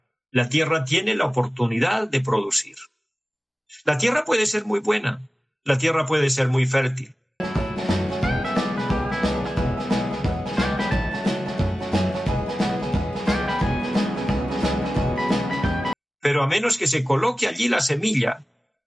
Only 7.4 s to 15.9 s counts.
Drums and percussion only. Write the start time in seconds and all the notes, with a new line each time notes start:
7.43 snare
7.56 kick, snare
7.77 snare
7.83 snare
7.89 snare, hi-hat pedal
8.11 snare
8.23 kick, snare
8.44 snare
8.57 snare, hi-hat pedal
8.78 snare
8.90 kick, snare
9.11 snare
9.23 snare, hi-hat pedal
9.45 snare
9.57 kick, snare
9.79 snare
9.91 snare, hi-hat pedal
10.12 snare
10.24 kick, snare
10.45 snare
10.52 snare
10.58 snare, hi-hat pedal
10.79 snare
10.92 kick, snare
11.13 snare
11.26 snare, hi-hat pedal
11.47 snare
11.59 kick, snare
11.81 snare
11.93 snare, hi-hat pedal
12.14 snare
12.27 kick, snare
12.48 snare
12.60 snare, hi-hat pedal
12.81 snare
12.94 kick, snare
13.15 snare
13.28 snare, hi-hat pedal
13.48 snare
13.61 kick, snare
13.82 snare
13.95 snare, hi-hat pedal
14.16 snare
14.29 kick, snare
14.50 snare
14.57 snare
14.63 snare, hi-hat pedal
14.85 snare
14.97 kick, snare
15.18 snare
15.30 snare, hi-hat pedal
15.51 snare
15.64 kick, snare
15.84 snare